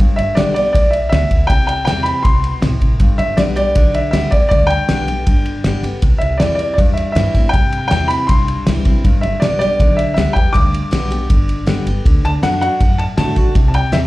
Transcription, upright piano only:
0, 0, Header, 1, 2, 480
1, 0, Start_track
1, 0, Key_signature, 1, "major"
1, 0, Tempo, 376884
1, 1899, Time_signature, 4, 2, 24, 8
1, 17911, End_track
2, 0, Start_track
2, 0, Title_t, "Upright piano"
2, 0, Program_c, 0, 0
2, 207, Note_on_c, 0, 76, 87
2, 448, Note_on_c, 0, 74, 87
2, 461, Note_off_c, 0, 76, 0
2, 673, Note_off_c, 0, 74, 0
2, 692, Note_on_c, 0, 74, 90
2, 909, Note_off_c, 0, 74, 0
2, 928, Note_on_c, 0, 74, 82
2, 1154, Note_on_c, 0, 76, 75
2, 1181, Note_off_c, 0, 74, 0
2, 1375, Note_off_c, 0, 76, 0
2, 1394, Note_on_c, 0, 76, 94
2, 1874, Note_on_c, 0, 79, 106
2, 1901, Note_off_c, 0, 76, 0
2, 2109, Note_off_c, 0, 79, 0
2, 2128, Note_on_c, 0, 79, 96
2, 2337, Note_off_c, 0, 79, 0
2, 2356, Note_on_c, 0, 79, 100
2, 2585, Note_on_c, 0, 83, 102
2, 2616, Note_off_c, 0, 79, 0
2, 2836, Note_on_c, 0, 84, 88
2, 2851, Note_off_c, 0, 83, 0
2, 3294, Note_off_c, 0, 84, 0
2, 4050, Note_on_c, 0, 76, 90
2, 4289, Note_on_c, 0, 74, 84
2, 4304, Note_off_c, 0, 76, 0
2, 4353, Note_off_c, 0, 74, 0
2, 4536, Note_on_c, 0, 74, 91
2, 5026, Note_on_c, 0, 76, 77
2, 5036, Note_off_c, 0, 74, 0
2, 5216, Note_off_c, 0, 76, 0
2, 5235, Note_on_c, 0, 76, 93
2, 5487, Note_on_c, 0, 74, 89
2, 5499, Note_off_c, 0, 76, 0
2, 5696, Note_off_c, 0, 74, 0
2, 5715, Note_on_c, 0, 74, 99
2, 5945, Note_on_c, 0, 79, 114
2, 5979, Note_off_c, 0, 74, 0
2, 7359, Note_off_c, 0, 79, 0
2, 7876, Note_on_c, 0, 76, 85
2, 8116, Note_off_c, 0, 76, 0
2, 8119, Note_on_c, 0, 74, 82
2, 8322, Note_off_c, 0, 74, 0
2, 8341, Note_on_c, 0, 74, 84
2, 8560, Note_off_c, 0, 74, 0
2, 8579, Note_on_c, 0, 74, 83
2, 8643, Note_off_c, 0, 74, 0
2, 8832, Note_on_c, 0, 76, 71
2, 9052, Note_off_c, 0, 76, 0
2, 9071, Note_on_c, 0, 76, 84
2, 9542, Note_on_c, 0, 79, 109
2, 9589, Note_off_c, 0, 76, 0
2, 10013, Note_off_c, 0, 79, 0
2, 10032, Note_on_c, 0, 79, 107
2, 10289, Note_on_c, 0, 83, 114
2, 10302, Note_off_c, 0, 79, 0
2, 10531, Note_on_c, 0, 84, 93
2, 10550, Note_off_c, 0, 83, 0
2, 10990, Note_off_c, 0, 84, 0
2, 11733, Note_on_c, 0, 76, 80
2, 11970, Note_on_c, 0, 74, 88
2, 11992, Note_off_c, 0, 76, 0
2, 12194, Note_off_c, 0, 74, 0
2, 12213, Note_on_c, 0, 74, 110
2, 12692, Note_on_c, 0, 76, 81
2, 12719, Note_off_c, 0, 74, 0
2, 12898, Note_off_c, 0, 76, 0
2, 12917, Note_on_c, 0, 76, 90
2, 13159, Note_on_c, 0, 79, 95
2, 13183, Note_off_c, 0, 76, 0
2, 13398, Note_off_c, 0, 79, 0
2, 13407, Note_on_c, 0, 86, 111
2, 15045, Note_off_c, 0, 86, 0
2, 15600, Note_on_c, 0, 81, 106
2, 15664, Note_off_c, 0, 81, 0
2, 15828, Note_on_c, 0, 78, 100
2, 16045, Note_off_c, 0, 78, 0
2, 16064, Note_on_c, 0, 78, 114
2, 16537, Note_on_c, 0, 81, 92
2, 16559, Note_off_c, 0, 78, 0
2, 16600, Note_off_c, 0, 81, 0
2, 16779, Note_on_c, 0, 81, 97
2, 17227, Note_off_c, 0, 81, 0
2, 17425, Note_on_c, 0, 81, 69
2, 17494, Note_off_c, 0, 81, 0
2, 17508, Note_on_c, 0, 79, 92
2, 17735, Note_on_c, 0, 76, 95
2, 17751, Note_off_c, 0, 79, 0
2, 17799, Note_off_c, 0, 76, 0
2, 17911, End_track
0, 0, End_of_file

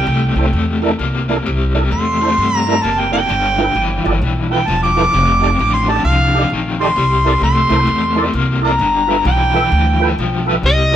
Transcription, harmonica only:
0, 0, Header, 1, 2, 480
1, 0, Start_track
1, 0, Tempo, 459418
1, 1519, Time_signature, 4, 2, 24, 8
1, 11447, End_track
2, 0, Start_track
2, 0, Title_t, "Harmonica"
2, 0, Program_c, 0, 22
2, 0, Note_on_c, 0, 79, 108
2, 372, Note_off_c, 0, 79, 0
2, 2005, Note_on_c, 0, 84, 103
2, 2684, Note_off_c, 0, 84, 0
2, 2684, Note_on_c, 0, 82, 103
2, 2952, Note_on_c, 0, 81, 95
2, 2967, Note_off_c, 0, 82, 0
2, 3125, Note_on_c, 0, 79, 91
2, 3140, Note_off_c, 0, 81, 0
2, 3267, Note_off_c, 0, 79, 0
2, 3273, Note_on_c, 0, 79, 106
2, 4209, Note_off_c, 0, 79, 0
2, 4714, Note_on_c, 0, 79, 92
2, 4883, Note_on_c, 0, 81, 94
2, 4899, Note_off_c, 0, 79, 0
2, 5038, Note_off_c, 0, 81, 0
2, 5046, Note_on_c, 0, 86, 112
2, 5975, Note_off_c, 0, 86, 0
2, 5994, Note_on_c, 0, 84, 97
2, 6158, Note_on_c, 0, 81, 96
2, 6174, Note_off_c, 0, 84, 0
2, 6311, Note_off_c, 0, 81, 0
2, 6317, Note_on_c, 0, 77, 109
2, 6785, Note_off_c, 0, 77, 0
2, 7113, Note_on_c, 0, 84, 103
2, 7737, Note_off_c, 0, 84, 0
2, 7771, Note_on_c, 0, 84, 125
2, 8697, Note_off_c, 0, 84, 0
2, 9034, Note_on_c, 0, 82, 109
2, 9657, Note_off_c, 0, 82, 0
2, 9686, Note_on_c, 0, 79, 108
2, 10614, Note_off_c, 0, 79, 0
2, 11447, End_track
0, 0, End_of_file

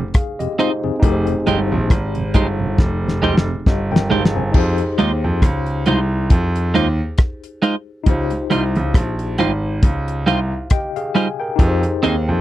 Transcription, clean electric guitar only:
0, 0, Header, 1, 2, 480
1, 0, Start_track
1, 0, Key_signature, -4, "minor"
1, 0, Tempo, 879765
1, 560, Time_signature, 4, 2, 24, 8
1, 6766, End_track
2, 0, Start_track
2, 0, Title_t, "Clean electric guitar"
2, 0, Program_c, 0, 27
2, 320, Note_on_c, 0, 60, 81
2, 323, Note_on_c, 0, 63, 93
2, 326, Note_on_c, 0, 68, 96
2, 328, Note_on_c, 0, 72, 97
2, 384, Note_off_c, 0, 60, 0
2, 385, Note_off_c, 0, 63, 0
2, 387, Note_off_c, 0, 68, 0
2, 388, Note_off_c, 0, 72, 0
2, 800, Note_on_c, 0, 56, 92
2, 804, Note_on_c, 0, 63, 87
2, 806, Note_on_c, 0, 67, 84
2, 809, Note_on_c, 0, 72, 94
2, 864, Note_off_c, 0, 56, 0
2, 866, Note_off_c, 0, 63, 0
2, 867, Note_off_c, 0, 67, 0
2, 868, Note_off_c, 0, 72, 0
2, 1279, Note_on_c, 0, 56, 80
2, 1282, Note_on_c, 0, 63, 88
2, 1284, Note_on_c, 0, 67, 78
2, 1287, Note_on_c, 0, 72, 91
2, 1343, Note_off_c, 0, 56, 0
2, 1345, Note_off_c, 0, 63, 0
2, 1346, Note_off_c, 0, 67, 0
2, 1347, Note_off_c, 0, 72, 0
2, 1757, Note_on_c, 0, 56, 89
2, 1761, Note_on_c, 0, 63, 90
2, 1764, Note_on_c, 0, 67, 97
2, 1767, Note_on_c, 0, 72, 100
2, 1822, Note_off_c, 0, 56, 0
2, 1824, Note_off_c, 0, 63, 0
2, 1826, Note_off_c, 0, 67, 0
2, 1827, Note_off_c, 0, 72, 0
2, 2237, Note_on_c, 0, 56, 89
2, 2241, Note_on_c, 0, 63, 90
2, 2244, Note_on_c, 0, 67, 90
2, 2245, Note_on_c, 0, 72, 98
2, 2302, Note_off_c, 0, 56, 0
2, 2304, Note_off_c, 0, 63, 0
2, 2306, Note_off_c, 0, 67, 0
2, 2306, Note_off_c, 0, 72, 0
2, 2718, Note_on_c, 0, 56, 90
2, 2721, Note_on_c, 0, 63, 83
2, 2724, Note_on_c, 0, 65, 86
2, 2726, Note_on_c, 0, 72, 96
2, 2783, Note_off_c, 0, 56, 0
2, 2784, Note_off_c, 0, 63, 0
2, 2786, Note_off_c, 0, 65, 0
2, 2787, Note_off_c, 0, 72, 0
2, 3199, Note_on_c, 0, 56, 81
2, 3203, Note_on_c, 0, 63, 88
2, 3205, Note_on_c, 0, 65, 93
2, 3209, Note_on_c, 0, 72, 99
2, 3263, Note_off_c, 0, 56, 0
2, 3266, Note_off_c, 0, 63, 0
2, 3266, Note_off_c, 0, 65, 0
2, 3268, Note_off_c, 0, 72, 0
2, 3678, Note_on_c, 0, 56, 83
2, 3681, Note_on_c, 0, 63, 89
2, 3684, Note_on_c, 0, 65, 91
2, 3687, Note_on_c, 0, 72, 108
2, 3743, Note_off_c, 0, 56, 0
2, 3744, Note_off_c, 0, 63, 0
2, 3746, Note_off_c, 0, 65, 0
2, 3747, Note_off_c, 0, 72, 0
2, 4158, Note_on_c, 0, 56, 82
2, 4161, Note_on_c, 0, 63, 97
2, 4164, Note_on_c, 0, 65, 92
2, 4166, Note_on_c, 0, 72, 96
2, 4223, Note_off_c, 0, 56, 0
2, 4224, Note_off_c, 0, 63, 0
2, 4226, Note_off_c, 0, 65, 0
2, 4227, Note_off_c, 0, 72, 0
2, 4639, Note_on_c, 0, 55, 81
2, 4643, Note_on_c, 0, 63, 82
2, 4646, Note_on_c, 0, 65, 85
2, 4647, Note_on_c, 0, 72, 87
2, 4703, Note_off_c, 0, 55, 0
2, 4705, Note_off_c, 0, 63, 0
2, 4707, Note_off_c, 0, 65, 0
2, 4708, Note_off_c, 0, 72, 0
2, 5120, Note_on_c, 0, 55, 81
2, 5124, Note_on_c, 0, 63, 84
2, 5126, Note_on_c, 0, 65, 92
2, 5130, Note_on_c, 0, 72, 99
2, 5184, Note_off_c, 0, 55, 0
2, 5186, Note_off_c, 0, 63, 0
2, 5187, Note_off_c, 0, 65, 0
2, 5189, Note_off_c, 0, 72, 0
2, 5600, Note_on_c, 0, 55, 84
2, 5603, Note_on_c, 0, 63, 87
2, 5605, Note_on_c, 0, 65, 100
2, 5608, Note_on_c, 0, 72, 101
2, 5664, Note_off_c, 0, 55, 0
2, 5666, Note_off_c, 0, 63, 0
2, 5667, Note_off_c, 0, 65, 0
2, 5668, Note_off_c, 0, 72, 0
2, 6082, Note_on_c, 0, 55, 91
2, 6086, Note_on_c, 0, 63, 97
2, 6088, Note_on_c, 0, 65, 98
2, 6090, Note_on_c, 0, 72, 93
2, 6146, Note_off_c, 0, 55, 0
2, 6147, Note_off_c, 0, 63, 0
2, 6149, Note_off_c, 0, 65, 0
2, 6150, Note_off_c, 0, 72, 0
2, 6561, Note_on_c, 0, 60, 93
2, 6565, Note_on_c, 0, 63, 90
2, 6568, Note_on_c, 0, 68, 94
2, 6569, Note_on_c, 0, 72, 103
2, 6625, Note_off_c, 0, 60, 0
2, 6627, Note_off_c, 0, 63, 0
2, 6628, Note_off_c, 0, 68, 0
2, 6629, Note_off_c, 0, 72, 0
2, 6766, End_track
0, 0, End_of_file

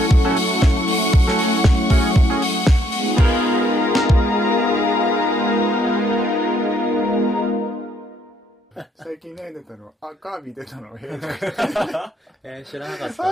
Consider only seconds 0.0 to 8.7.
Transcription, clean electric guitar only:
0, 0, Header, 1, 3, 480
1, 0, Start_track
1, 0, Tempo, 512821
1, 1059, Time_signature, 4, 2, 24, 8
1, 8150, End_track
2, 0, Start_track
2, 0, Title_t, "Clean electric guitar"
2, 0, Program_c, 0, 27
2, 233, Note_on_c, 0, 69, 119
2, 237, Note_on_c, 0, 66, 88
2, 240, Note_on_c, 0, 61, 99
2, 339, Note_off_c, 0, 61, 0
2, 340, Note_off_c, 0, 66, 0
2, 340, Note_off_c, 0, 69, 0
2, 1192, Note_on_c, 0, 69, 88
2, 1196, Note_on_c, 0, 66, 64
2, 1201, Note_on_c, 0, 61, 75
2, 1486, Note_off_c, 0, 61, 0
2, 1486, Note_off_c, 0, 66, 0
2, 1487, Note_off_c, 0, 69, 0
2, 1780, Note_on_c, 0, 68, 77
2, 1784, Note_on_c, 0, 66, 62
2, 1788, Note_on_c, 0, 61, 70
2, 1967, Note_off_c, 0, 61, 0
2, 1968, Note_off_c, 0, 66, 0
2, 1968, Note_off_c, 0, 68, 0
2, 2152, Note_on_c, 0, 68, 121
2, 2155, Note_on_c, 0, 66, 86
2, 2159, Note_on_c, 0, 61, 85
2, 2259, Note_off_c, 0, 61, 0
2, 2259, Note_off_c, 0, 66, 0
2, 2260, Note_off_c, 0, 68, 0
2, 2962, Note_on_c, 0, 59, 75
2, 2974, Note_on_c, 0, 65, 68
2, 2987, Note_on_c, 0, 68, 67
2, 2999, Note_on_c, 0, 70, 86
2, 6916, Note_off_c, 0, 59, 0
2, 6928, Note_off_c, 0, 65, 0
2, 6941, Note_off_c, 0, 68, 0
2, 6953, Note_off_c, 0, 70, 0
2, 8150, End_track
3, 0, Start_track
3, 0, Title_t, "Muted clean electric guitar strokes"
3, 474, Note_on_c, 9, 29, 30
3, 567, Note_off_c, 9, 29, 0
3, 577, Note_on_c, 9, 29, 81
3, 670, Note_off_c, 9, 29, 0
3, 712, Note_on_c, 9, 29, 30
3, 806, Note_off_c, 9, 29, 0
3, 1056, Note_on_c, 9, 29, 110
3, 1150, Note_off_c, 9, 29, 0
3, 2394, Note_on_c, 9, 29, 30
3, 2488, Note_off_c, 9, 29, 0
3, 2499, Note_on_c, 9, 29, 82
3, 2593, Note_off_c, 9, 29, 0
3, 2634, Note_on_c, 9, 29, 27
3, 2727, Note_off_c, 9, 29, 0
3, 8150, End_track
0, 0, End_of_file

